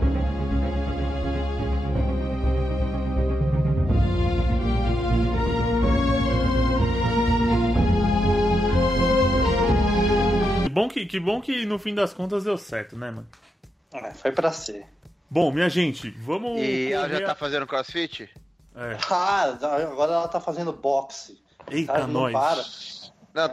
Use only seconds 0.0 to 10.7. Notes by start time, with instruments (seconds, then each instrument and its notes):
Already playing: analog synth pad G#3
0.02 sub bass C#2, cello section C#3, viola section C#4, analog synth pad C#4 F4 C#5, violin section G#4 F5, taiko
0.14 cello section C#3, viola section C4
0.26 cello section C#3, viola section C#4
0.39 cello section C#3, viola section G#3
0.51 cello section C#3, viola section C#4, taiko
0.62 cello section C#3, viola section C4
0.75 cello section C#3, viola section C#4
0.86 cello section C#3, viola section C#4, taiko
0.99 cello section C#3, viola section C4
1.10 cello section C#3, viola section C#4
1.22 cello section C#3, viola section C#4, taiko
1.34 cello section C#3, viola section C4
1.59 cello section C#3, viola section C#4, taiko
1.71 cello section C#3, viola section C4
1.83 cello section C#3, viola section C#4
1.95 sub bass C2, cello section C3, analog synth pad G3 C4 G4 D#5, viola section D#4, violin section C5 G5, taiko
2.07 cello section C3, viola section C#4
2.19 cello section C3, viola section D#4
2.31 cello section C3, viola section C4
2.43 cello section C3, viola section D#4, taiko
2.56 cello section C3, viola section C#4
2.68 cello section C3, viola section D#4
2.80 cello section C3, viola section D#4, taiko
2.92 cello section C3, viola section C#4
3.04 cello section C3, viola section D#4
3.16 cello section C3, viola section D#4, taiko
3.28 cello section C3, viola section C#4
3.41 taiko mid
3.52 cello section C3, viola section D#4, taiko mid
3.65 cello section C3, viola section C#4, taiko mid
3.77 cello section C3, viola section D#4, taiko low
3.88 sub bass A#1, double bass section A#1, cello section A#2, analog synth pad C#3 A#3 F4 F5, french horn section F3, violin section F4 F5, viola section F4, taiko, sub drop
4.01 cello section A#2, taiko low
4.13 double bass section A#1, cello section A#2
4.25 cello section A#2, taiko low
4.37 double bass section A#1, cello section A#2
4.50 cello section A#2, taiko low
4.61 double bass section A#1, cello section A#2, french horn section G3, violin section G4 G5, viola section G4
4.74 cello section A#2
4.86 double bass section A#1, cello section A#2, french horn section F3, violin section F4 F5, viola section F4, taiko low
4.98 cello section A#2
5.10 double bass section A#1, cello section A#2
5.22 cello section A#2
5.34 double bass section A#1, cello section A#2, french horn section A#3, violin section A#4 A#5, viola section A#4, taiko low
5.46 cello section A#2, taiko
5.58 double bass section A#1, cello section A#2
5.70 cello section A#2
5.82 double bass section A#1, cello section A#2, french horn section C#4, violin section C#5 C#6, viola section C#5, taiko
5.95 cello section A#2, taiko low
6.06 double bass section A#1, cello section A#2
6.19 cello section A#2, taiko low
6.30 double bass section A#1, cello section A#2, french horn section C4, violin section C5 C6, viola section C5
6.43 cello section A#2, taiko low
6.55 double bass section A#1, cello section A#2
6.68 cello section A#2
6.79 double bass section A#1, cello section A#2, french horn section A#3, violin section A#4 A#5, viola section A#4, taiko low
6.92 cello section A#2
7.03 double bass section A#1, cello section A#2
7.16 cello section A#2
7.27 double bass section A#1, cello section A#2, taiko low
7.39 cello section A#2, taiko
7.51 double bass section A#1, cello section A#2, french horn section F3, violin section F4 F5, viola section F4
7.64 cello section A#2
7.75 double bass section F1, sub bass F1, cello section F2, analog synth pad G#3 C4 F4 F5, french horn section G#3, violin section G#4 G#5, viola section G#4, taiko
7.88 cello section F2, taiko low
8.00 double bass section F1, cello section F2
8.12 cello section F2, taiko low
8.24 double bass section F1, cello section F2
8.37 cello section F2, taiko low
8.49 double bass section F1, cello section F2
8.61 cello section F2
8.72 double bass section F1, cello section F2, french horn section C4, violin section C5 C6, viola section C5, taiko low
8.84 cello section F2
8.97 double bass section F1, cello section F2
9.09 cello section F2
9.21 double bass section F1, cello section F2, taiko low
9.33 cello section F2, taiko
9.44 double bass section F1, cello section F2, french horn section A#3, violin section A#4 A#5, viola section A#4
9.57 cello section F2
9.68 double bass section F1, cello section F2, french horn section G#3, violin section G#4 G#5, viola section G#4, taiko
9.81 cello section F2, taiko low
9.94 double bass section F1, cello section F2
10.05 cello section F2, taiko low
10.18 double bass section F1, cello section F2
10.30 cello section F2, taiko low
10.41 double bass section F1, cello section F2, french horn section G3, viola section G4, violin section G4 G5
10.54 cello section F2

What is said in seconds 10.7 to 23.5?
bom que, que bom que no fim das contas deu certo, né, mano? É, foi pra ser. Bom, minha gente, vamos. E ela já tá fazendo crossfit? É. Ah, agora ela tá fazendo boxe. Eita, não nós. para. Não,